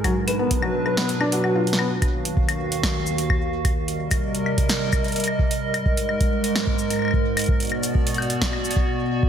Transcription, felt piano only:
\new Staff \with { instrumentName = "Felt piano" } { \time 4/4 \key ees \minor \tempo 4 = 129 fis16 r16 b'16 b16 r16 fis16 r16 b'16 b16 r16 d'16 fis'16 fis'16 f'16 r16 b16 | r1 | r1 | r1 |
r1 | }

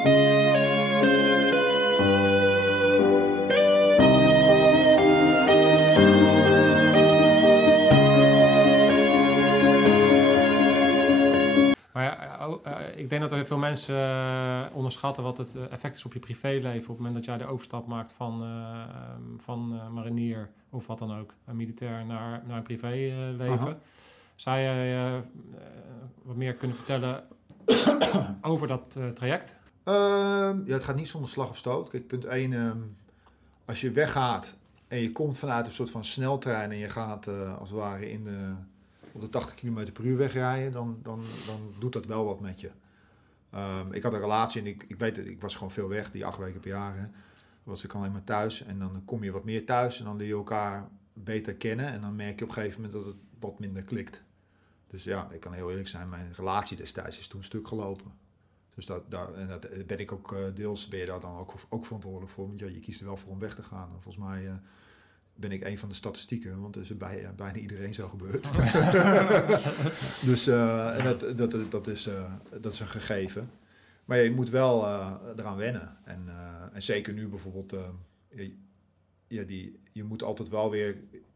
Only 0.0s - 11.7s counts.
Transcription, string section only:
\new Staff \with { instrumentName = "String section" } { \clef bass \time 4/4 \key g \phrygian \tempo 4 = 61 << { <des f'>2 <g, b'>2 | \key c \phrygian <ees ees'>1 | <des f'>1 | } \\ { aes2 f2 | c'2 bes2 | aes1 | } >> }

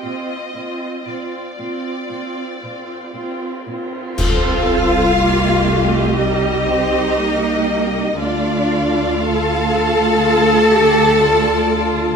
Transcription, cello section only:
\new Staff \with { instrumentName = "Cello section" } { \clef bass \time 4/4 \key c \dorian \tempo 4 = 60 bes,8 bes,8 bes,8 bes,8 bes,8 bes,8 bes,8 bes,8 | f'2 ees'2 | d'4 a'2. | }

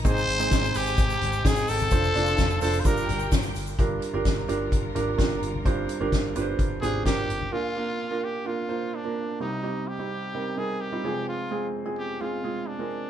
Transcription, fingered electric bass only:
\new Staff \with { instrumentName = "Fingered electric bass" } { \clef bass \time 4/4 \key g \phrygian \tempo 4 = 128 aes,,8 aes,,8 aes,,8 aes,,8 aes,,8 aes,,8 aes,,8 aes,,8 | f,,8 f,,8 f,,8 f,,8 g,,8 g,,8 g,,8 g,,8 | g,,8 r16 g,,16 g,,8 g,,8 g,,8 aes,,8 g,,8 g,,8 | g,,8 r16 g,,16 g,,8 g,,8 g,,8 aes,,8 g,,8 g,,8 |
r1 | r1 | r1 | }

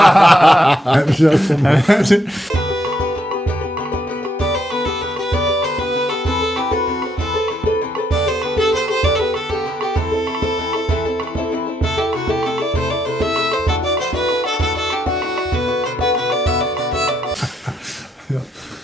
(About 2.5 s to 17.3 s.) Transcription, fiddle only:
\new Staff \with { instrumentName = "Fiddle" } { \time 12/8 \key a \dorian \tempo 4. = 129 b'2 r1 | d''8 c''8 b'8 a'8 b'8 b'8 d''4 c''8 b'4 a'8 | a'4 g'8 fis'4. a'4. r4. | d''8 c''8 b'8 a'8 c''8 c''8 d''16. a'32 b'8 a'8 g'4 g'8 |
a'1~ a'4 r4 | a'8 g'8 fis'8 g'8 a'8 d''16. d''32 c''8 d''16. d''32 c''8 e''4 c''8 | a'8 d''8 c''8 b'4 a'8 a'8 a'8 g'8 fis'4. | b'4 c''8 b'8 b'8 d''8 e''8 d''8 d''8 e''8 d''8 d''8 | }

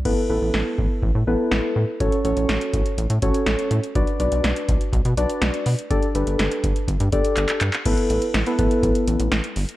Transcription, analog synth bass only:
\new Staff \with { instrumentName = "Analog synth bass" } { \clef bass \time 4/4 \key a \mixolydian \tempo 4 = 123 a,,16 r16 a,,16 a,,16 a,,16 r16 a,,16 r16 a,,16 a,16 a,,16 r16 a,,16 r16 a,16 r16 | a,,16 r16 a,,16 a,,16 a,,16 r16 a,,16 r16 a,,16 a,16 a,,16 r16 a,,16 r16 a,16 r16 | b,,16 r16 b,,16 b,,16 b,,16 r16 b,,16 r16 b,,16 b,16 b,,16 r16 b,,16 r16 b,16 r16 | g,,16 r16 g,,16 g,,16 g,,16 r16 g,,16 r16 g,,16 g,16 g,,16 r16 g,,16 r16 g,16 r16 |
a,,16 r16 a,,16 r16 a,,16 r16 a,,16 r16 a,,16 r16 a,,16 a,,16 a,,16 r16 g,,16 r16 | }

